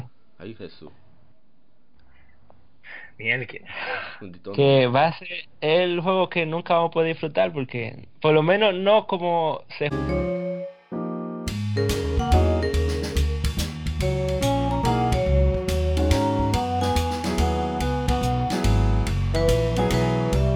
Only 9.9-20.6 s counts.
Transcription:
Already playing: C#2 C3 D#3 G#3 C#4 G4 G#4
10.08 F3 C#5
10.92 F3 A#3 D#4 G4
11.47 G#2, ride
11.76 C#3 A#4
11.89 F#2, snare, hi-hat pedal, ride
12.03 D#2
12.17 C#2 A#3 F#5, kick
12.31 E2 E3 F#3 A#3 D#4 G#4 D#5, ride
12.62 C#3 A#4
12.73 D#2, ride
12.88 snare
13.02 snare
13.15 D2, hi-hat pedal, ride
13.44 kick, ride
13.57 D#2, snare, hi-hat pedal
13.86 kick, ride
13.99 C#2 F#3 C#5, ride
14.28 ride
14.41 A#1 C#4 G#5, hi-hat pedal, ride
14.69 C#4 A#5
14.83 B1 E3 A#3 D#4 G#4 F#5, ride
15.11 F#3 C#5, kick, ride
15.26 C#2
15.54 muted upright bass stroke, kick
15.68 D#2, hi-hat pedal, ride
15.97 D#3 G#3 C#4 F#4, ride
16.09 G#2 C#4 A#5, snare, ride
16.39 kick
16.52 F#2 B3 F#5, ride
16.81 B3 G#5, snare
16.95 E2, hi-hat pedal, ride
17.10 snare
17.24 F#3 B3 E4 G#4, snare, ride
17.38 D#2 B3 F#5, ride
17.79 C#2 B3 G#5, ride
18.08 B3 F#5, kick, ride
18.21 B1, hi-hat pedal
18.49 F#3 B3 E4 G#4, muted upright bass stroke, snare, ride
18.64 G#1, ride
19.06 F#1, ride
19.34 E3 B4, ride
19.48 A#1, hi-hat pedal, ride
19.76 F#3 B3 E4 G#4 G#5, ride
19.90 B1 E3 B4, ride
20.32 C2 G3 E5, ride

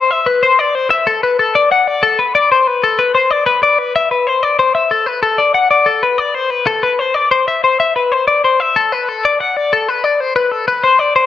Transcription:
Already playing: C5
0.11 E5
0.26 B4
0.43 C5
0.59 D5
0.75 C5
0.91 E5
1.07 A4
1.23 B4
1.39 A4
1.55 D5
1.72 F#5
1.88 D5
2.03 A4
2.19 B4
2.35 D5
2.52 C5
2.67 B4
2.84 A4
2.99 B4
3.15 C5
3.31 D5
3.46 B4
3.63 D5
3.79 B4
3.96 E5
4.11 B4
4.27 C5
4.43 D5
4.59 C5
4.75 E5
4.91 A4
5.06 B4
5.23 A4
5.38 D5
5.54 F#5
5.71 D5
5.86 A4
6.03 B4
6.18 D5
6.35 C5
6.50 B4
6.67 A4
6.83 B4
6.99 C5
7.14 D5
7.31 C5
7.48 E5
7.64 C5
7.80 E5
7.96 B4
8.12 C5
8.28 D5
8.44 C5
8.60 E5
8.76 A4
8.92 B4
9.09 A4
9.25 D5
9.40 F#5
9.57 D5
9.73 A4
9.88 B4
10.04 D5
10.20 C5
10.36 B4
10.52 A4
10.68 B4
10.84 C5
10.99 D5
11.16 C5

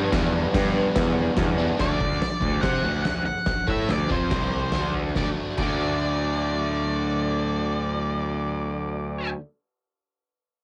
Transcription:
Already playing: D3 G3 B3 D4
0.11 E2 G2 D3 G3, kick, snare, crash
0.15 B3 D4
0.54 G2, kick, snare, crash
0.96 E2, kick, snare, crash
1.37 E2, kick, snare, crash
1.58 D3 G3 B3 D4
1.63 G2
1.77 D2 D3 A3 D4 D5, kick, snare, floor tom
2.00 D2 D3 A3, kick, floor tom
2.22 snare, floor tom
2.41 D2 D3 A3, kick, floor tom
2.61 C3 C4 G4 C5 F#5, kick, snare, floor tom
2.82 D2 D3 A3 D4, floor tom
3.04 D2 D3 A3, snare, floor tom
3.25 F#5, muted overdriven electric guitar stroke, muted picked electric bass stroke, floor tom
3.46 muted overdriven electric guitar stroke, muted picked electric bass stroke, kick, snare, floor tom
3.67 A2 A3 E4 A4 E5, kick, floor tom
3.89 D2 D3 A3 D5, snare, floor tom
4.09 F2 F3 C4 F4 C5, kick, floor tom
4.30 C2 C3 G3 C4, kick, snare, floor tom
4.52 floor tom
4.72 D2 D3 A3 D4, snare, floor tom
4.94 floor tom
5.15 D2 D3 F#3 A3 D4 D5, kick, snare
5.57 D2 D3 F#3 D5, kick, crash
5.62 A3 D4

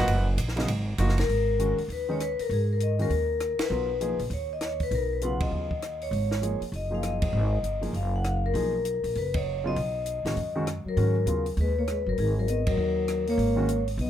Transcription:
0.00 B4 D#5 F#5
0.07 F#1, ride
0.37 A#1, hi-hat pedal, ride
0.48 snare
0.56 C#3 F#3 B3 D#4, snare, ride
0.68 G#1, ride
0.98 F#1 F3 A#3 D#4 F#4, hi-hat pedal, ride
1.09 snare
1.18 A#4, snare, ride
1.29 G#1, open hi-hat
1.59 D#3 G#3 C#4 F#4, closed hi-hat
1.78 muted upright bass stroke, open hi-hat
1.88 D#2, open hi-hat
1.92 B4
2.09 D#3 G#3 C#4 D#4 C#5
2.20 B4, cross-stick, closed hi-hat
2.39 A#4, muted upright bass stroke, open hi-hat
2.49 G#2 G#4, open hi-hat
2.73 A#4
2.80 D#5, closed hi-hat
2.99 D#3 G#3 C#4 F#4 A#4, open hi-hat
3.10 D#2, open hi-hat
3.40 cross-stick, closed hi-hat
3.59 B4, muted upright bass stroke, snare, ride
3.70 B1 F#3 B3 F4 A#4
4.01 F3 A#3 D#4 G#4, closed hi-hat
4.19 A#1, open hi-hat
4.30 D#2 C#5, open hi-hat
4.53 D#5
4.61 C#5, cross-stick, snare, closed hi-hat
4.80 B4, kick, open hi-hat
4.91 B1 A#4, open hi-hat
5.13 B4
5.21 C#3 F#3 B3 F4 F#5, closed hi-hat
5.40 D#5, kick, ride
5.51 D#2
5.71 kick
5.82 cross-stick, closed hi-hat
6.01 C#5, open hi-hat
6.11 G#1, open hi-hat
6.31 snare
6.42 F3 A#3 D#4 G#4, closed hi-hat
6.61 muted upright bass stroke, open hi-hat
6.72 F#1 D#5, open hi-hat
6.91 F3 A#3 D#4 G#4 F5
7.03 D#5, cross-stick, closed hi-hat
7.22 D#5, kick, ride
7.33 G#1
7.63 G1, closed hi-hat
7.81 F3 A#3 D#4 G#4, open hi-hat
7.93 F#1 F5, open hi-hat
8.16 F#5
8.24 F5, cross-stick, closed hi-hat
8.46 A#4
8.54 B1 F3 A#3 D#4 G#4, open hi-hat
8.85 closed hi-hat
9.04 A#1, open hi-hat
9.15 F#1 B4, open hi-hat
9.34 C#5, kick, ride
9.64 C#3 F#3 B3 F4 D#5
9.76 B1, open hi-hat
10.06 closed hi-hat
10.25 A1 D#3 G#3 C#4 F#4, snare, open hi-hat
10.36 F#2, open hi-hat
10.55 D#3 G#3 C#4 F#4
10.67 cross-stick, closed hi-hat
10.85 F#3 A#4, muted upright bass stroke
10.97 G#2 D#3 G#3 C#4 F#4, open hi-hat
11.26 D#2 C#3 F#3 B3 F4, closed hi-hat
11.46 open hi-hat
11.57 D#2 G#3 B4, open hi-hat
11.79 A#3 C#5
11.87 G#3 B4, cross-stick, closed hi-hat
12.06 G1 F#3 A#4
12.18 G#1 D#3 G#4, open hi-hat
12.38 F#3 A#4
12.48 B3 D#5, closed hi-hat
12.67 F#3 A#4, kick, ride
12.77 D#2
13.08 cross-stick, closed hi-hat
13.27 A#3 C#5, open hi-hat
13.38 G#1, open hi-hat
13.56 D#3 G#3 C#4 F#4
13.69 closed hi-hat
13.88 open hi-hat
13.97 B1 B3 D#5, open hi-hat

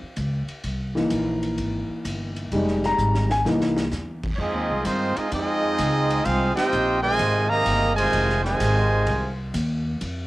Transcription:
0.02 muted upright bass stroke
0.16 C#2, kick, hi-hat pedal, ride
0.48 muted upright bass stroke, ride
0.64 C2, kick, ride
0.95 E3 A#3 D#4, snare
1.10 A#1, kick, hi-hat pedal, ride
1.43 ride
1.58 G#1, kick, ride
1.89 muted upright bass stroke
2.05 G1, kick, hi-hat pedal, ride
2.36 ride
2.52 F1 G3 G#3 D#4, kick, ride
2.68 snare
2.83 A#5, snare
2.98 G#1, hi-hat pedal
3.14 snare
3.30 G#5, snare
3.44 C2 E3 A#3 D#4, snare
3.61 snare
3.77 snare
3.91 E2, snare, hi-hat pedal
4.23 kick, crash
4.36 F2 G#3 C4 D#4 C#5 D#5, kick
4.40 C4 F4 G#4
4.54 D#2
4.69 C2
4.84 G2 D#3 G#3 C4 D#4 F4 C5, kick, hi-hat pedal, ride
5.16 G#3 C4 D#4 F4 G#4 D#5, muted upright bass stroke, ride
5.30 F2 G#3 C4 D#4 F4 G#4 D#5, kick, ride
5.78 C#2, kick, hi-hat pedal, ride
6.10 ride
6.24 C2 G#3 C4 D#4 F4 G#4 C5 F5, kick, ride
6.54 C4 D#4 F4 G4 C5 D#5 G5, snare, ride
6.72 A#1, hi-hat pedal
7.01 C3 D#3 G#3 F4 C5 D#5 G#5
7.19 G#1, kick, ride
7.49 C3 D#3 A#3 G#4 D#5 F5 A#5
7.66 G1, kick, hi-hat pedal, ride
7.95 C3 D#3 G#3 F4 C5 D#5 G#5, ride
8.13 F1, kick, ride
8.29 snare
8.44 C3 D#3 G#3 F4 C5 D#5 G#5, snare
8.60 G#1, kick, hi-hat pedal, ride
9.07 C2, kick, ride
9.54 D#2, kick, hi-hat pedal, ride
10.01 F2, kick, ride

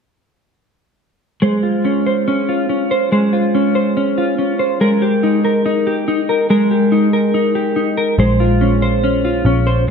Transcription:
1.42 G#3 C5
1.63 F4
1.85 C#4
2.06 C5
2.28 C#4
2.49 F4
2.69 C#4
2.91 C5
3.12 G#3 C5
3.33 F4
3.55 C#4
3.75 C5
3.97 C#4
4.18 F4
4.38 C#4
4.59 C5
4.81 G#3 A#4
5.02 G4
5.23 D#4
5.45 A#4
5.66 D#4
5.87 G4
6.08 D#4
6.29 A#4
6.50 G#3 A#4
6.71 G4
6.92 D#4
7.13 A#4
7.34 D#4
7.55 G4
7.76 D#4
7.97 A#4
8.18 A#1 G#3 C5
8.40 F4
8.61 C#4
8.82 C5
9.04 C#4
9.25 F4
9.45 A#1 C#4
9.67 C5

